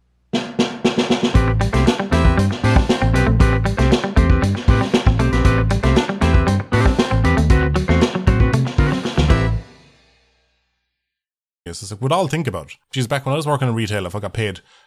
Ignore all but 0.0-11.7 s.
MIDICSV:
0, 0, Header, 1, 7, 480
1, 0, Start_track
1, 0, Tempo, 513699
1, 1262, Time_signature, 4, 2, 24, 8
1, 10893, End_track
2, 0, Start_track
2, 0, Title_t, "Clean electric guitar"
2, 0, Program_c, 0, 27
2, 1253, Note_on_c, 0, 60, 90
2, 1266, Note_on_c, 0, 67, 86
2, 1271, Note_on_c, 0, 71, 82
2, 1402, Note_off_c, 0, 60, 0
2, 1408, Note_off_c, 0, 67, 0
2, 1411, Note_off_c, 0, 71, 0
2, 1615, Note_on_c, 0, 72, 65
2, 1624, Note_on_c, 0, 67, 63
2, 1632, Note_on_c, 0, 60, 62
2, 1719, Note_off_c, 0, 60, 0
2, 1726, Note_off_c, 0, 67, 0
2, 1731, Note_off_c, 0, 72, 0
2, 1974, Note_on_c, 0, 60, 65
2, 1985, Note_on_c, 0, 67, 73
2, 1987, Note_on_c, 0, 72, 67
2, 2090, Note_off_c, 0, 60, 0
2, 2090, Note_off_c, 0, 67, 0
2, 2090, Note_off_c, 0, 72, 0
2, 2094, Note_on_c, 0, 71, 51
2, 2102, Note_on_c, 0, 67, 47
2, 2107, Note_on_c, 0, 60, 47
2, 2210, Note_off_c, 0, 71, 0
2, 2214, Note_off_c, 0, 67, 0
2, 2217, Note_off_c, 0, 60, 0
2, 2462, Note_on_c, 0, 60, 73
2, 2469, Note_on_c, 0, 67, 78
2, 2478, Note_on_c, 0, 72, 96
2, 2573, Note_off_c, 0, 72, 0
2, 2576, Note_off_c, 0, 67, 0
2, 2605, Note_off_c, 0, 60, 0
2, 2930, Note_on_c, 0, 60, 79
2, 2939, Note_on_c, 0, 67, 97
2, 2945, Note_on_c, 0, 71, 104
2, 3041, Note_off_c, 0, 71, 0
2, 3051, Note_off_c, 0, 67, 0
2, 3078, Note_off_c, 0, 60, 0
2, 3174, Note_on_c, 0, 60, 86
2, 3182, Note_on_c, 0, 67, 92
2, 3189, Note_on_c, 0, 71, 97
2, 3320, Note_off_c, 0, 60, 0
2, 3324, Note_off_c, 0, 67, 0
2, 3328, Note_off_c, 0, 71, 0
2, 3525, Note_on_c, 0, 72, 65
2, 3537, Note_on_c, 0, 67, 62
2, 3544, Note_on_c, 0, 60, 54
2, 3644, Note_off_c, 0, 72, 0
2, 3645, Note_off_c, 0, 60, 0
2, 3649, Note_off_c, 0, 67, 0
2, 3895, Note_on_c, 0, 60, 66
2, 3905, Note_on_c, 0, 67, 63
2, 3911, Note_on_c, 0, 72, 65
2, 4008, Note_off_c, 0, 60, 0
2, 4012, Note_off_c, 0, 72, 0
2, 4013, Note_off_c, 0, 67, 0
2, 4016, Note_on_c, 0, 71, 60
2, 4026, Note_on_c, 0, 67, 54
2, 4034, Note_on_c, 0, 60, 50
2, 4128, Note_off_c, 0, 71, 0
2, 4134, Note_off_c, 0, 67, 0
2, 4138, Note_off_c, 0, 60, 0
2, 4380, Note_on_c, 0, 60, 86
2, 4390, Note_on_c, 0, 67, 89
2, 4396, Note_on_c, 0, 71, 98
2, 4483, Note_off_c, 0, 71, 0
2, 4494, Note_off_c, 0, 67, 0
2, 4521, Note_off_c, 0, 60, 0
2, 4857, Note_on_c, 0, 60, 70
2, 4860, Note_on_c, 0, 67, 68
2, 4867, Note_on_c, 0, 72, 77
2, 4968, Note_off_c, 0, 60, 0
2, 4969, Note_off_c, 0, 67, 0
2, 4973, Note_off_c, 0, 72, 0
2, 4976, Note_on_c, 0, 71, 65
2, 4982, Note_on_c, 0, 67, 56
2, 4989, Note_on_c, 0, 60, 51
2, 5077, Note_off_c, 0, 60, 0
2, 5084, Note_off_c, 0, 67, 0
2, 5087, Note_off_c, 0, 71, 0
2, 5088, Note_on_c, 0, 60, 87
2, 5095, Note_on_c, 0, 67, 85
2, 5102, Note_on_c, 0, 71, 103
2, 5234, Note_off_c, 0, 60, 0
2, 5238, Note_off_c, 0, 67, 0
2, 5241, Note_off_c, 0, 71, 0
2, 5447, Note_on_c, 0, 72, 63
2, 5455, Note_on_c, 0, 67, 59
2, 5462, Note_on_c, 0, 60, 50
2, 5561, Note_off_c, 0, 60, 0
2, 5562, Note_off_c, 0, 72, 0
2, 5566, Note_off_c, 0, 67, 0
2, 5803, Note_on_c, 0, 60, 67
2, 5811, Note_on_c, 0, 67, 70
2, 5817, Note_on_c, 0, 72, 75
2, 5914, Note_off_c, 0, 72, 0
2, 5917, Note_on_c, 0, 71, 61
2, 5918, Note_off_c, 0, 67, 0
2, 5920, Note_off_c, 0, 60, 0
2, 5929, Note_on_c, 0, 67, 50
2, 5934, Note_on_c, 0, 60, 45
2, 6037, Note_off_c, 0, 71, 0
2, 6043, Note_off_c, 0, 67, 0
2, 6045, Note_off_c, 0, 60, 0
2, 6279, Note_on_c, 0, 60, 82
2, 6289, Note_on_c, 0, 67, 95
2, 6294, Note_on_c, 0, 72, 92
2, 6402, Note_off_c, 0, 72, 0
2, 6407, Note_off_c, 0, 67, 0
2, 6470, Note_off_c, 0, 60, 0
2, 6763, Note_on_c, 0, 60, 85
2, 6773, Note_on_c, 0, 67, 81
2, 6777, Note_on_c, 0, 71, 86
2, 6872, Note_off_c, 0, 71, 0
2, 6884, Note_off_c, 0, 67, 0
2, 6911, Note_off_c, 0, 60, 0
2, 7010, Note_on_c, 0, 60, 75
2, 7016, Note_on_c, 0, 66, 86
2, 7023, Note_on_c, 0, 71, 77
2, 7154, Note_off_c, 0, 60, 0
2, 7157, Note_off_c, 0, 66, 0
2, 7160, Note_off_c, 0, 71, 0
2, 7364, Note_on_c, 0, 72, 72
2, 7372, Note_on_c, 0, 66, 57
2, 7381, Note_on_c, 0, 60, 56
2, 7477, Note_off_c, 0, 60, 0
2, 7479, Note_off_c, 0, 72, 0
2, 7484, Note_off_c, 0, 66, 0
2, 7731, Note_on_c, 0, 60, 60
2, 7738, Note_on_c, 0, 66, 62
2, 7744, Note_on_c, 0, 72, 71
2, 7843, Note_off_c, 0, 60, 0
2, 7844, Note_off_c, 0, 66, 0
2, 7847, Note_off_c, 0, 72, 0
2, 7851, Note_on_c, 0, 71, 59
2, 7855, Note_on_c, 0, 66, 57
2, 7866, Note_on_c, 0, 60, 52
2, 7953, Note_off_c, 0, 60, 0
2, 7957, Note_off_c, 0, 66, 0
2, 7964, Note_off_c, 0, 71, 0
2, 8208, Note_on_c, 0, 60, 83
2, 8211, Note_on_c, 0, 66, 91
2, 8220, Note_on_c, 0, 71, 82
2, 8312, Note_off_c, 0, 71, 0
2, 8322, Note_off_c, 0, 66, 0
2, 8395, Note_off_c, 0, 60, 0
2, 8675, Note_on_c, 0, 60, 76
2, 8685, Note_on_c, 0, 67, 90
2, 8690, Note_on_c, 0, 71, 88
2, 8828, Note_off_c, 0, 60, 0
2, 8833, Note_off_c, 0, 67, 0
2, 8835, Note_off_c, 0, 71, 0
2, 10893, End_track
3, 0, Start_track
3, 0, Title_t, "Baritone saxophone"
3, 0, Program_c, 1, 67
3, 1632, Note_on_c, 1, 64, 93
3, 1724, Note_off_c, 1, 64, 0
3, 1748, Note_on_c, 1, 62, 87
3, 1818, Note_off_c, 1, 62, 0
3, 1994, Note_on_c, 1, 64, 120
3, 2181, Note_off_c, 1, 64, 0
3, 2232, Note_on_c, 1, 60, 74
3, 2300, Note_off_c, 1, 60, 0
3, 2469, Note_on_c, 1, 62, 109
3, 2657, Note_off_c, 1, 62, 0
3, 2707, Note_on_c, 1, 60, 107
3, 2895, Note_off_c, 1, 60, 0
3, 5457, Note_on_c, 1, 64, 86
3, 5551, Note_off_c, 1, 64, 0
3, 5579, Note_on_c, 1, 62, 104
3, 5649, Note_off_c, 1, 62, 0
3, 5806, Note_on_c, 1, 64, 108
3, 6000, Note_off_c, 1, 64, 0
3, 6054, Note_on_c, 1, 60, 82
3, 6125, Note_off_c, 1, 60, 0
3, 6291, Note_on_c, 1, 62, 99
3, 6483, Note_off_c, 1, 62, 0
3, 6529, Note_on_c, 1, 60, 101
3, 6721, Note_off_c, 1, 60, 0
3, 8696, Note_on_c, 1, 64, 104
3, 8862, Note_off_c, 1, 64, 0
3, 10893, End_track
4, 0, Start_track
4, 0, Title_t, "Clean electric guitar"
4, 0, Program_c, 2, 27
4, 1503, Note_on_c, 2, 55, 81
4, 1577, Note_off_c, 2, 55, 0
4, 1619, Note_on_c, 2, 57, 70
4, 1694, Note_off_c, 2, 57, 0
4, 1865, Note_on_c, 2, 55, 82
4, 1938, Note_off_c, 2, 55, 0
4, 1984, Note_on_c, 2, 57, 75
4, 2058, Note_off_c, 2, 57, 0
4, 2219, Note_on_c, 2, 55, 82
4, 2294, Note_off_c, 2, 55, 0
4, 2582, Note_on_c, 2, 55, 82
4, 2656, Note_off_c, 2, 55, 0
4, 2819, Note_on_c, 2, 60, 71
4, 2894, Note_off_c, 2, 60, 0
4, 3052, Note_on_c, 2, 57, 74
4, 3129, Note_off_c, 2, 57, 0
4, 3415, Note_on_c, 2, 55, 86
4, 3490, Note_off_c, 2, 55, 0
4, 3536, Note_on_c, 2, 57, 83
4, 3611, Note_off_c, 2, 57, 0
4, 3772, Note_on_c, 2, 55, 71
4, 3848, Note_off_c, 2, 55, 0
4, 3891, Note_on_c, 2, 57, 76
4, 3967, Note_off_c, 2, 57, 0
4, 4133, Note_on_c, 2, 55, 87
4, 4208, Note_off_c, 2, 55, 0
4, 4494, Note_on_c, 2, 55, 65
4, 4569, Note_off_c, 2, 55, 0
4, 4736, Note_on_c, 2, 60, 80
4, 4810, Note_off_c, 2, 60, 0
4, 4853, Note_on_c, 2, 57, 73
4, 4927, Note_off_c, 2, 57, 0
4, 5335, Note_on_c, 2, 55, 81
4, 5408, Note_off_c, 2, 55, 0
4, 5453, Note_on_c, 2, 57, 73
4, 5527, Note_off_c, 2, 57, 0
4, 5692, Note_on_c, 2, 55, 75
4, 5767, Note_off_c, 2, 55, 0
4, 5807, Note_on_c, 2, 57, 74
4, 5883, Note_off_c, 2, 57, 0
4, 6044, Note_on_c, 2, 55, 87
4, 6121, Note_off_c, 2, 55, 0
4, 6407, Note_on_c, 2, 55, 76
4, 6483, Note_off_c, 2, 55, 0
4, 6645, Note_on_c, 2, 60, 74
4, 6721, Note_off_c, 2, 60, 0
4, 6888, Note_on_c, 2, 57, 74
4, 6963, Note_off_c, 2, 57, 0
4, 7247, Note_on_c, 2, 54, 79
4, 7323, Note_off_c, 2, 54, 0
4, 7374, Note_on_c, 2, 57, 74
4, 7448, Note_off_c, 2, 57, 0
4, 7616, Note_on_c, 2, 54, 66
4, 7689, Note_off_c, 2, 54, 0
4, 7736, Note_on_c, 2, 54, 85
4, 7809, Note_off_c, 2, 54, 0
4, 7978, Note_on_c, 2, 57, 87
4, 8050, Note_off_c, 2, 57, 0
4, 8335, Note_on_c, 2, 54, 69
4, 8408, Note_off_c, 2, 54, 0
4, 8574, Note_on_c, 2, 52, 68
4, 8648, Note_off_c, 2, 52, 0
4, 8692, Note_on_c, 2, 52, 84
4, 8836, Note_off_c, 2, 52, 0
4, 10893, End_track
5, 0, Start_track
5, 0, Title_t, "Fingered electric bass"
5, 0, Program_c, 3, 33
5, 1263, Note_on_c, 3, 33, 95
5, 1545, Note_off_c, 3, 33, 0
5, 1623, Note_on_c, 3, 36, 68
5, 1717, Note_off_c, 3, 36, 0
5, 1982, Note_on_c, 3, 40, 88
5, 2170, Note_off_c, 3, 40, 0
5, 2221, Note_on_c, 3, 43, 86
5, 2315, Note_off_c, 3, 43, 0
5, 2464, Note_on_c, 3, 45, 97
5, 2557, Note_off_c, 3, 45, 0
5, 2824, Note_on_c, 3, 33, 87
5, 2940, Note_off_c, 3, 33, 0
5, 2940, Note_on_c, 3, 35, 87
5, 3034, Note_off_c, 3, 35, 0
5, 3061, Note_on_c, 3, 34, 94
5, 3180, Note_off_c, 3, 34, 0
5, 3180, Note_on_c, 3, 33, 101
5, 3461, Note_off_c, 3, 33, 0
5, 3540, Note_on_c, 3, 36, 75
5, 3633, Note_off_c, 3, 36, 0
5, 3900, Note_on_c, 3, 40, 87
5, 4086, Note_off_c, 3, 40, 0
5, 4134, Note_on_c, 3, 43, 86
5, 4229, Note_off_c, 3, 43, 0
5, 4377, Note_on_c, 3, 45, 87
5, 4470, Note_off_c, 3, 45, 0
5, 4735, Note_on_c, 3, 33, 93
5, 4853, Note_off_c, 3, 33, 0
5, 4853, Note_on_c, 3, 35, 89
5, 4947, Note_off_c, 3, 35, 0
5, 4975, Note_on_c, 3, 34, 81
5, 5068, Note_off_c, 3, 34, 0
5, 5095, Note_on_c, 3, 33, 110
5, 5376, Note_off_c, 3, 33, 0
5, 5452, Note_on_c, 3, 36, 73
5, 5546, Note_off_c, 3, 36, 0
5, 5813, Note_on_c, 3, 40, 88
5, 6000, Note_off_c, 3, 40, 0
5, 6051, Note_on_c, 3, 43, 98
5, 6145, Note_off_c, 3, 43, 0
5, 6292, Note_on_c, 3, 45, 98
5, 6385, Note_off_c, 3, 45, 0
5, 6654, Note_on_c, 3, 33, 85
5, 6746, Note_off_c, 3, 33, 0
5, 6774, Note_on_c, 3, 40, 99
5, 6867, Note_off_c, 3, 40, 0
5, 6897, Note_on_c, 3, 39, 103
5, 7010, Note_off_c, 3, 39, 0
5, 7010, Note_on_c, 3, 38, 93
5, 7292, Note_off_c, 3, 38, 0
5, 7372, Note_on_c, 3, 40, 79
5, 7465, Note_off_c, 3, 40, 0
5, 7731, Note_on_c, 3, 45, 81
5, 7919, Note_off_c, 3, 45, 0
5, 7971, Note_on_c, 3, 48, 85
5, 8065, Note_off_c, 3, 48, 0
5, 8209, Note_on_c, 3, 50, 93
5, 8304, Note_off_c, 3, 50, 0
5, 8576, Note_on_c, 3, 38, 88
5, 8668, Note_off_c, 3, 38, 0
5, 8694, Note_on_c, 3, 33, 94
5, 8916, Note_off_c, 3, 33, 0
5, 10893, End_track
6, 0, Start_track
6, 0, Title_t, "Muted clean electric guitar strokes"
6, 1382, Note_on_c, 9, 29, 46
6, 1475, Note_off_c, 9, 29, 0
6, 1492, Note_on_c, 9, 29, 47
6, 1586, Note_off_c, 9, 29, 0
6, 1739, Note_on_c, 9, 29, 44
6, 1832, Note_off_c, 9, 29, 0
6, 1861, Note_on_c, 9, 29, 51
6, 1955, Note_off_c, 9, 29, 0
6, 2340, Note_on_c, 9, 29, 46
6, 2433, Note_off_c, 9, 29, 0
6, 2577, Note_on_c, 9, 29, 57
6, 2671, Note_off_c, 9, 29, 0
6, 2820, Note_on_c, 9, 29, 52
6, 2913, Note_off_c, 9, 29, 0
6, 2937, Note_on_c, 9, 29, 46
6, 3030, Note_off_c, 9, 29, 0
6, 3052, Note_on_c, 9, 29, 34
6, 3146, Note_off_c, 9, 29, 0
6, 3298, Note_on_c, 9, 29, 46
6, 3392, Note_off_c, 9, 29, 0
6, 3409, Note_on_c, 9, 29, 59
6, 3502, Note_off_c, 9, 29, 0
6, 3654, Note_on_c, 9, 29, 42
6, 3748, Note_off_c, 9, 29, 0
6, 3780, Note_on_c, 9, 29, 43
6, 3873, Note_off_c, 9, 29, 0
6, 4258, Note_on_c, 9, 29, 43
6, 4351, Note_off_c, 9, 29, 0
6, 4494, Note_on_c, 9, 29, 41
6, 4588, Note_off_c, 9, 29, 0
6, 4618, Note_on_c, 9, 29, 37
6, 4711, Note_off_c, 9, 29, 0
6, 4741, Note_on_c, 9, 29, 46
6, 4834, Note_off_c, 9, 29, 0
6, 5216, Note_on_c, 9, 29, 50
6, 5309, Note_off_c, 9, 29, 0
6, 5337, Note_on_c, 9, 29, 52
6, 5431, Note_off_c, 9, 29, 0
6, 5575, Note_on_c, 9, 29, 44
6, 5668, Note_off_c, 9, 29, 0
6, 5690, Note_on_c, 9, 29, 54
6, 5784, Note_off_c, 9, 29, 0
6, 6171, Note_on_c, 9, 29, 46
6, 6264, Note_off_c, 9, 29, 0
6, 6405, Note_on_c, 9, 29, 43
6, 6499, Note_off_c, 9, 29, 0
6, 6641, Note_on_c, 9, 29, 47
6, 6735, Note_off_c, 9, 29, 0
6, 6771, Note_on_c, 9, 29, 43
6, 6864, Note_off_c, 9, 29, 0
6, 6883, Note_on_c, 9, 29, 37
6, 6977, Note_off_c, 9, 29, 0
6, 7127, Note_on_c, 9, 29, 45
6, 7221, Note_off_c, 9, 29, 0
6, 7249, Note_on_c, 9, 29, 49
6, 7343, Note_off_c, 9, 29, 0
6, 7488, Note_on_c, 9, 29, 41
6, 7582, Note_off_c, 9, 29, 0
6, 7611, Note_on_c, 9, 29, 55
6, 7705, Note_off_c, 9, 29, 0
6, 7964, Note_on_c, 9, 29, 35
6, 8057, Note_off_c, 9, 29, 0
6, 8087, Note_on_c, 9, 29, 43
6, 8180, Note_off_c, 9, 29, 0
6, 8324, Note_on_c, 9, 29, 46
6, 8417, Note_off_c, 9, 29, 0
6, 8441, Note_on_c, 9, 29, 35
6, 8535, Note_off_c, 9, 29, 0
6, 8557, Note_on_c, 9, 29, 45
6, 8651, Note_off_c, 9, 29, 0
6, 10893, End_track
7, 0, Start_track
7, 0, Title_t, "Drums"
7, 311, Note_on_c, 9, 38, 55
7, 405, Note_off_c, 9, 38, 0
7, 549, Note_on_c, 9, 38, 82
7, 642, Note_off_c, 9, 38, 0
7, 790, Note_on_c, 9, 38, 96
7, 883, Note_off_c, 9, 38, 0
7, 911, Note_on_c, 9, 38, 95
7, 1004, Note_off_c, 9, 38, 0
7, 1028, Note_on_c, 9, 38, 98
7, 1121, Note_off_c, 9, 38, 0
7, 1148, Note_on_c, 9, 38, 88
7, 1242, Note_off_c, 9, 38, 0
7, 1261, Note_on_c, 9, 42, 86
7, 1263, Note_on_c, 9, 36, 106
7, 1355, Note_off_c, 9, 42, 0
7, 1356, Note_off_c, 9, 36, 0
7, 1505, Note_on_c, 9, 42, 72
7, 1598, Note_off_c, 9, 42, 0
7, 1624, Note_on_c, 9, 42, 57
7, 1632, Note_on_c, 9, 38, 30
7, 1717, Note_off_c, 9, 42, 0
7, 1725, Note_off_c, 9, 38, 0
7, 1746, Note_on_c, 9, 42, 75
7, 1749, Note_on_c, 9, 38, 97
7, 1839, Note_off_c, 9, 42, 0
7, 1843, Note_off_c, 9, 38, 0
7, 1985, Note_on_c, 9, 42, 80
7, 1988, Note_on_c, 9, 38, 34
7, 2078, Note_off_c, 9, 42, 0
7, 2081, Note_off_c, 9, 38, 0
7, 2101, Note_on_c, 9, 36, 87
7, 2195, Note_off_c, 9, 36, 0
7, 2232, Note_on_c, 9, 42, 77
7, 2325, Note_off_c, 9, 42, 0
7, 2345, Note_on_c, 9, 38, 37
7, 2439, Note_off_c, 9, 38, 0
7, 2465, Note_on_c, 9, 46, 78
7, 2558, Note_off_c, 9, 46, 0
7, 2579, Note_on_c, 9, 36, 99
7, 2588, Note_on_c, 9, 38, 38
7, 2673, Note_off_c, 9, 36, 0
7, 2682, Note_off_c, 9, 38, 0
7, 2703, Note_on_c, 9, 38, 120
7, 2709, Note_on_c, 9, 42, 84
7, 2796, Note_off_c, 9, 38, 0
7, 2803, Note_off_c, 9, 42, 0
7, 2947, Note_on_c, 9, 42, 70
7, 3041, Note_off_c, 9, 42, 0
7, 3179, Note_on_c, 9, 36, 116
7, 3181, Note_on_c, 9, 42, 93
7, 3273, Note_off_c, 9, 36, 0
7, 3275, Note_off_c, 9, 42, 0
7, 3420, Note_on_c, 9, 42, 69
7, 3513, Note_off_c, 9, 42, 0
7, 3539, Note_on_c, 9, 42, 55
7, 3547, Note_on_c, 9, 38, 30
7, 3633, Note_off_c, 9, 42, 0
7, 3641, Note_off_c, 9, 38, 0
7, 3658, Note_on_c, 9, 42, 67
7, 3662, Note_on_c, 9, 38, 110
7, 3752, Note_off_c, 9, 42, 0
7, 3756, Note_off_c, 9, 38, 0
7, 3897, Note_on_c, 9, 36, 77
7, 3897, Note_on_c, 9, 42, 73
7, 3990, Note_off_c, 9, 36, 0
7, 3990, Note_off_c, 9, 42, 0
7, 4015, Note_on_c, 9, 36, 89
7, 4108, Note_off_c, 9, 36, 0
7, 4143, Note_on_c, 9, 42, 80
7, 4236, Note_off_c, 9, 42, 0
7, 4256, Note_on_c, 9, 38, 36
7, 4349, Note_off_c, 9, 38, 0
7, 4373, Note_on_c, 9, 36, 89
7, 4375, Note_on_c, 9, 46, 76
7, 4467, Note_off_c, 9, 36, 0
7, 4468, Note_off_c, 9, 46, 0
7, 4501, Note_on_c, 9, 38, 34
7, 4594, Note_off_c, 9, 38, 0
7, 4612, Note_on_c, 9, 38, 119
7, 4618, Note_on_c, 9, 42, 82
7, 4705, Note_off_c, 9, 38, 0
7, 4712, Note_off_c, 9, 42, 0
7, 4733, Note_on_c, 9, 36, 103
7, 4733, Note_on_c, 9, 38, 40
7, 4826, Note_off_c, 9, 36, 0
7, 4826, Note_off_c, 9, 38, 0
7, 4853, Note_on_c, 9, 42, 80
7, 4947, Note_off_c, 9, 42, 0
7, 4977, Note_on_c, 9, 38, 34
7, 4977, Note_on_c, 9, 42, 59
7, 5070, Note_off_c, 9, 42, 0
7, 5071, Note_off_c, 9, 38, 0
7, 5089, Note_on_c, 9, 42, 90
7, 5091, Note_on_c, 9, 36, 95
7, 5182, Note_off_c, 9, 42, 0
7, 5185, Note_off_c, 9, 36, 0
7, 5329, Note_on_c, 9, 42, 78
7, 5422, Note_off_c, 9, 42, 0
7, 5450, Note_on_c, 9, 42, 52
7, 5458, Note_on_c, 9, 38, 35
7, 5543, Note_off_c, 9, 42, 0
7, 5551, Note_off_c, 9, 38, 0
7, 5570, Note_on_c, 9, 42, 68
7, 5573, Note_on_c, 9, 38, 106
7, 5663, Note_off_c, 9, 42, 0
7, 5667, Note_off_c, 9, 38, 0
7, 5809, Note_on_c, 9, 42, 77
7, 5813, Note_on_c, 9, 38, 35
7, 5903, Note_off_c, 9, 42, 0
7, 5906, Note_off_c, 9, 38, 0
7, 5928, Note_on_c, 9, 36, 86
7, 6021, Note_off_c, 9, 36, 0
7, 6052, Note_on_c, 9, 42, 85
7, 6145, Note_off_c, 9, 42, 0
7, 6287, Note_on_c, 9, 46, 84
7, 6381, Note_off_c, 9, 46, 0
7, 6406, Note_on_c, 9, 36, 94
7, 6412, Note_on_c, 9, 38, 32
7, 6499, Note_off_c, 9, 36, 0
7, 6505, Note_off_c, 9, 38, 0
7, 6527, Note_on_c, 9, 38, 124
7, 6534, Note_on_c, 9, 42, 83
7, 6621, Note_off_c, 9, 38, 0
7, 6627, Note_off_c, 9, 42, 0
7, 6770, Note_on_c, 9, 42, 78
7, 6863, Note_off_c, 9, 42, 0
7, 6893, Note_on_c, 9, 42, 58
7, 6986, Note_off_c, 9, 42, 0
7, 7005, Note_on_c, 9, 42, 80
7, 7008, Note_on_c, 9, 36, 110
7, 7098, Note_off_c, 9, 42, 0
7, 7101, Note_off_c, 9, 36, 0
7, 7247, Note_on_c, 9, 42, 72
7, 7341, Note_off_c, 9, 42, 0
7, 7373, Note_on_c, 9, 38, 33
7, 7467, Note_off_c, 9, 38, 0
7, 7487, Note_on_c, 9, 42, 72
7, 7491, Note_on_c, 9, 38, 101
7, 7580, Note_off_c, 9, 42, 0
7, 7584, Note_off_c, 9, 38, 0
7, 7729, Note_on_c, 9, 42, 80
7, 7730, Note_on_c, 9, 36, 87
7, 7823, Note_off_c, 9, 42, 0
7, 7824, Note_off_c, 9, 36, 0
7, 7849, Note_on_c, 9, 36, 79
7, 7942, Note_off_c, 9, 36, 0
7, 7973, Note_on_c, 9, 42, 80
7, 8066, Note_off_c, 9, 42, 0
7, 8088, Note_on_c, 9, 38, 37
7, 8181, Note_off_c, 9, 38, 0
7, 8208, Note_on_c, 9, 36, 97
7, 8208, Note_on_c, 9, 46, 80
7, 8301, Note_off_c, 9, 36, 0
7, 8302, Note_off_c, 9, 46, 0
7, 8335, Note_on_c, 9, 38, 36
7, 8428, Note_off_c, 9, 38, 0
7, 8454, Note_on_c, 9, 38, 58
7, 8548, Note_off_c, 9, 38, 0
7, 8573, Note_on_c, 9, 38, 71
7, 8666, Note_off_c, 9, 38, 0
7, 8690, Note_on_c, 9, 36, 97
7, 8691, Note_on_c, 9, 49, 82
7, 8784, Note_off_c, 9, 36, 0
7, 8784, Note_off_c, 9, 49, 0
7, 10893, End_track
0, 0, End_of_file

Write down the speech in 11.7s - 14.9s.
It's just like, we'd all think about it. Back when I was working in retail, if I got paid,